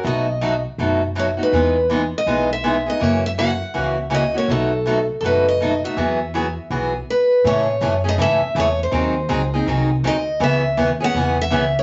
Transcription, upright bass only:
X:1
M:4/4
L:1/8
Q:"Swing" 1/4=162
K:E
V:1 name="Upright bass" clef=bass
B,,,4 F,,,4 | E,,4 B,,,4 | F,,4 C,,4 | B,,,4 F,,,4 |
E,,4 B,,,2 z2 | A,,2 F,,2 G,, z E,,2 | D,,2 C,,2 ^B,,,2 =D,,2 | C,,2 D,,2 E,,2 C,,2 |]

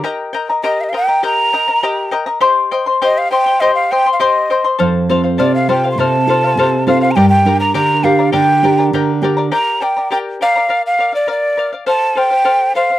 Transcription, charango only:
X:1
M:2/4
L:1/16
Q:1/4=102
K:Gm
V:1 name="Charango"
[GBegb]2 [Begb] [Beb] [GBegb]2 [Begb] [Beb] | [GBegb]2 [Begb] [Beb] [GBegb]2 [Begb] [Beb] | [Gcegc']2 [cegc'] [cec'] [Gcegc']2 [cegc'] [cec'] | [Gcegc']2 [cegc'] [cec'] [Gcegc']2 [cegc'] [cec'] |
[Acf]2 [Acf] [cf] [Acf]2 [Acf] [cf] | [Acf]2 [Acf] [cf] [Acf]2 [Acf] [cf] | [GBdgb]2 [Bdgb] [Bdb] [GBdgb]2 [Bdgb] [Bdb] | [GBdgb]2 [Bdgb] [Bdb] [GBdgb]2 [Bdgb] [Bdb] |
[GBdgb]2 [Bdgb] [Bdb] [GBdgb]2 [Bdgb] [Bdb] | [Bdf]2 [Bdf] [df] [Bdf]2 [Bdf] [df] | [Acf]2 [Acf] [cf] [Acf]2 [Acf] [cf] |]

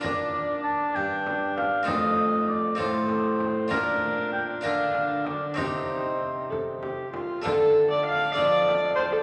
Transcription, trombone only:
X:1
M:6/8
L:1/8
Q:3/8=65
K:Bb
V:1 name="Trombone" clef=bass
B,,2 z G,,3 | F,,3 A,,3 | B,,3 D,3 | C,4- C, z |
D,3 F,,3 |]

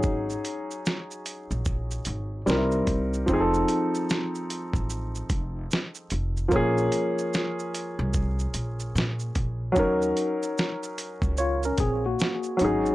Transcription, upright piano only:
X:1
M:4/4
L:1/8
Q:"Swing 16ths" 1/4=74
K:Ebdor
V:1 name="Upright piano"
[G,DEA]6 [=G,CE=EB]2 | [F,CEA=A]8 | [F,B,DA]8 | [G,DEB]6- [G,DEB] [G,DEA] |]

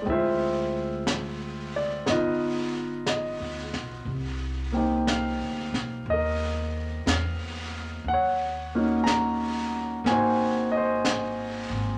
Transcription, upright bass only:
X:1
M:4/4
L:1/8
Q:"Swing" 1/4=60
K:Cdor
V:1 name="Upright bass" clef=bass
D,,4 G,,,2- (3G,,, D,, =B,,, | C,,2- (3C,, D,, =B,,, E,,2 =E,,2 | E,,4 _A,,,3 A,,, |]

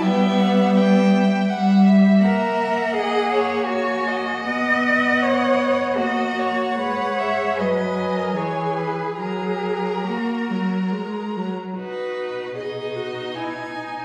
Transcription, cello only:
X:1
M:3/4
L:1/16
Q:1/4=78
K:Em
V:1 name="Cello"
B,6 z6 | [K:B] A4 G4 F4 | d4 c4 F4 | c4 B3 A G4 |
G4 F4 z4 | B,,12 |]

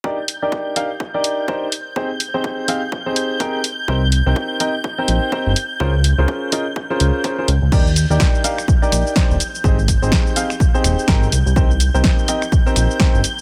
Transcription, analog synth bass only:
X:1
M:4/4
L:1/16
Q:"Swing 16ths" 1/4=125
K:Eb
V:1 name="Analog synth bass" clef=bass
z16 | z16 | C,,3 C,, z6 B,,, z2 G,,, z2 | _D,,3 D,, z6 D,, z3 D,, D,, |
E,,3 E,, z6 B,,, z2 E,,, z2 | A,,,3 A,,, z6 E,,, z A,,,2 C,, C,, | C,,3 C,, z6 B,,, z2 G,,, z2 |]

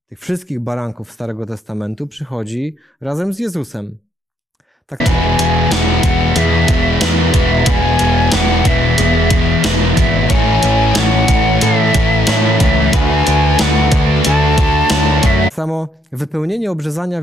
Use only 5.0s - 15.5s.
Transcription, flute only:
X:1
M:4/4
L:1/8
Q:1/4=91
K:Emix
V:1 name="Flute"
g2 f2 e3 e | g2 f e3 z e | g2 f2 e3 e | g2 f z a3 e |]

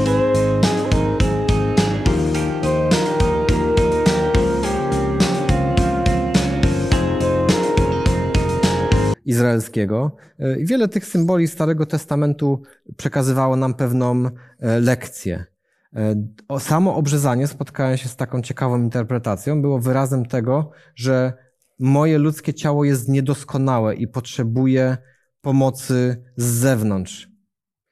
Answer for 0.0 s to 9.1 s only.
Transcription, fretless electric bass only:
X:1
M:4/4
L:1/16
Q:1/4=105
K:Bbdor
V:1 name="Fretless electric bass" clef=bass
A,,,2 A,,,3 z A,,,2 A,,,2 A,,,2 A,,,2 E,,2- | E,,2 E,,3 z E,,2 E,,2 E,,2 E,,2 D,,2- | D,,2 D,,3 z D,,2 D,,2 D,,2 D,,2 G,,,2 | F,,,2 F,,,3 z F,,,2 F,,,2 F,,,2 F,,,2 A,,,2 |]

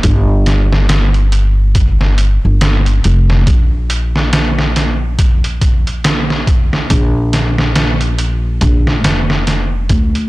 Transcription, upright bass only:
X:1
M:4/4
L:1/16
Q:"Swing 16ths" 1/4=70
K:Bb
V:1 name="Upright bass" clef=bass
G,,,8- G,,,3 G,,,3 F,,,2 | B,,,16 | B,,,8 B,,,2 F,,,4 D,,2 |]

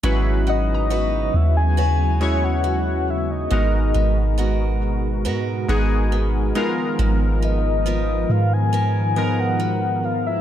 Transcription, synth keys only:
X:1
M:4/4
L:1/8
Q:1/4=69
K:G#m
V:1 name="Synth keys"
[G,CEFB]3 z2 [G,CEFc]2 z | [G,B,DFA]3 z2 [G,B,DFG]2 [G,B,D^EA]- | [G,B,D^EA]2 z3 [^E,G,B,DA]2 z |]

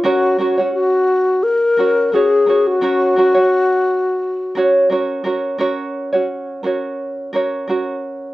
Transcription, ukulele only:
X:1
M:4/4
L:1/16
Q:"Swing 16ths" 1/4=86
K:F#
V:1 name="Ukulele"
[CFAc]2 [CFAc] [CFc]6- [CFc] [CFAc]2 [CFAc]2 [CFAc]2 | [CFAc]2 [CFAc] [CFc]6- [CFc] [CFAc]2 [CFAc]2 [CFAc]2 | [CFAc]3 [CFc]3 [CFAc]4 [CFAc]2 [CFAc]4 |]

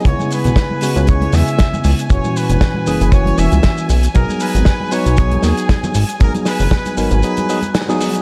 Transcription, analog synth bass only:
X:1
M:4/4
L:1/16
Q:"Swing 16ths" 1/4=117
K:C#dor
V:1 name="Analog synth bass" clef=bass
C,, z2 B,,, z3 C,,2 z E,, z3 C,, z | F,,, z2 E,,, z2 F,,, F,,,2 z E,,, C,, z2 B,,, z | B,,, z2 G,,, z3 B,,,2 z D,, z3 G,,, z | G,,, z2 F,,, z2 G,,, G,,, z8 |]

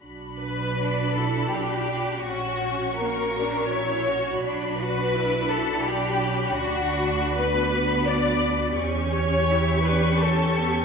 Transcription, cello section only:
X:1
M:3/4
L:1/8
Q:1/4=83
K:Bm
V:1 name="Cello section"
z2 D E D2 | C2 ^A, D E F | D F E2 D C | D2 B,4 |
C2 E D C B, |]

